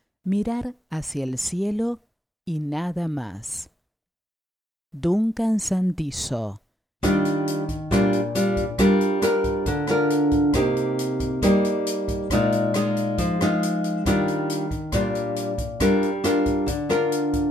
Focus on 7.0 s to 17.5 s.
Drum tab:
HH |xxxxxxxx|xxxxxxxx|xxxxxxxx|xxxxxxxx|
SD |r---r---|r-r--r--|r---r---|r-r--r--|
BD |o--oo--o|o--oo--o|o--oo--o|o---o---|

HH |xxxxxxxx|xxxxxxxx|
SD |r---r---|r-r--r--|
BD |o--oo--o|o--oo--o|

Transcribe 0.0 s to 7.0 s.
mirar hacia el cielo y nada más. Duncan Santizo.